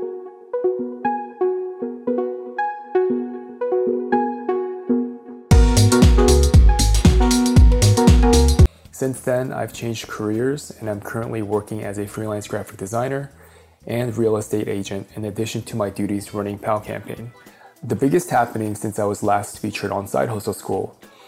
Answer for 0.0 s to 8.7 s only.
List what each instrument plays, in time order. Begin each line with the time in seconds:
0.02 synth stab B3 F#4 G#4 A#4
0.53 synth arpeggio sound B4
0.64 synth arpeggio sound F#4
0.79 synth stab B3 F#4 G#4 A#4
1.05 synth stab B3 F#4 G#4 A#4, synth arpeggio sound G#5
1.41 synth arpeggio sound F#4
1.81 synth stab B3 F#4 G#4 A#4
2.07 synth stab B3 F#4 G#4 A#4, synth arpeggio sound B4
2.18 synth arpeggio sound F#4
2.58 synth arpeggio sound G#5
2.95 synth arpeggio sound F#4
3.10 synth stab B3 F#4 G#4 A#4
3.61 synth arpeggio sound B4
3.72 synth arpeggio sound F#4
3.87 synth stab B3 F#4 G#4 A#4
4.12 synth stab B3 F#4 G#4 A#4, synth arpeggio sound G#5
4.49 synth arpeggio sound F#4
4.89 synth stab B3 F#4 G#4 A#4
5.51 fm bass G#1, synth stab B3 F#4 A#4, synth arpeggio sound F#4, kick, closed hi-hat, crash, ride, tambourine
5.77 fm bass G#2, open hi-hat, ride, tambourine
5.92 synth stab B3 F#4 A#4, closed hi-hat, ride, tambourine
6.02 kick, snare, closed hi-hat, ride, tambourine
6.17 synth stab B3 F#4 G#4, synth arpeggio sound B4, snare
6.28 fm bass C#2, synth arpeggio sound F#4, open hi-hat, ride, tambourine
6.43 closed hi-hat, tambourine
6.54 fm bass F#1, kick, closed hi-hat, ride, tambourine
6.69 synth arpeggio sound G#5
6.79 fm bass G#1, open hi-hat, ride, tambourine
6.94 snare, closed hi-hat, tambourine
7.05 fm bass B1, synth arpeggio sound F#4, kick, snare, closed hi-hat, ride, tambourine
7.20 synth stab B3 F#4 A#4, snare
7.31 open hi-hat, ride, tambourine
7.46 closed hi-hat, tambourine
7.56 fm bass G#1, kick, closed hi-hat, ride, tambourine
7.71 synth arpeggio sound B4, ride
7.82 fm bass G#2, synth arpeggio sound F#4, snare, open hi-hat, ride, tambourine
7.97 synth stab B3 F#4 A#4, closed hi-hat, tambourine
8.07 kick, snare, closed hi-hat, ride, tambourine
8.22 synth stab B3 F#4 A#4, synth arpeggio sound G#5, ride
8.33 fm bass C#2, snare, open hi-hat, ride, tambourine
8.48 closed hi-hat, tambourine
8.59 fm bass F#1, synth arpeggio sound F#4, kick, closed hi-hat, ride, tambourine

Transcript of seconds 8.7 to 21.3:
Since then, I've changed careers and I'm currently working as a freelance graphic designer and real estate agent in addition to my duties running PAL Campaign. The biggest happening since I was last featured on Side Hustle School